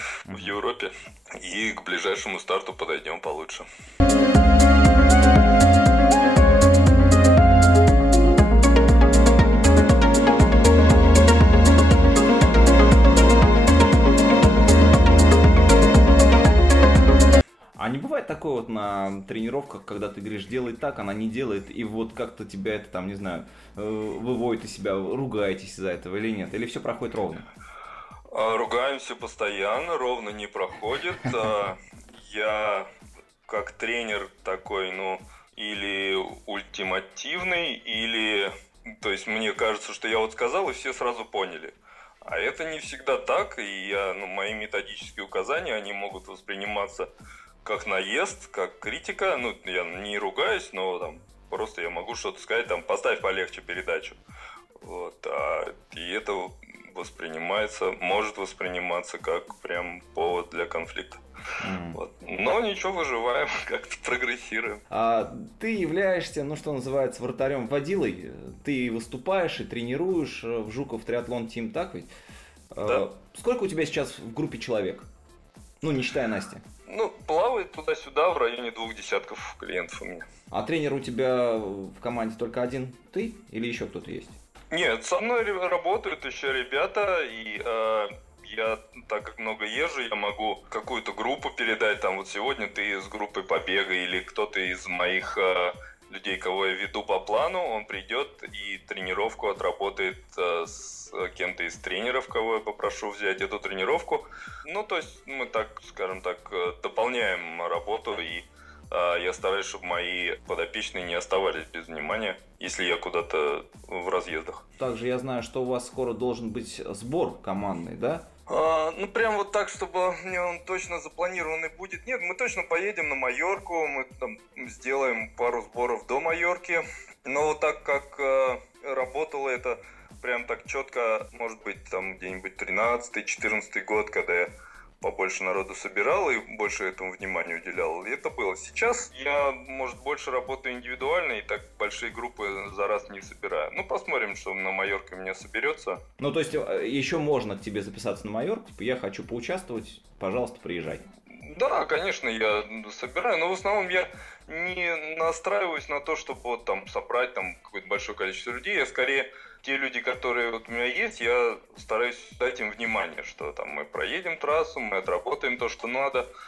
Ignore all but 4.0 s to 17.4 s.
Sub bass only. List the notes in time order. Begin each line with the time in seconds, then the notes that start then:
4.35 C#2
5.61 F2
6.37 C#2
6.62 F2
7.88 G#1
8.00 G#1
8.38 A#1
9.64 D#2
10.40 A#1
10.64 D#2
12.42 A#1
13.67 D#2
14.43 A#1
14.68 D#2
15.69 G#1
15.95 C2
16.45 C#2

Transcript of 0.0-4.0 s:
в Европе и к ближайшему старту подойдем получше.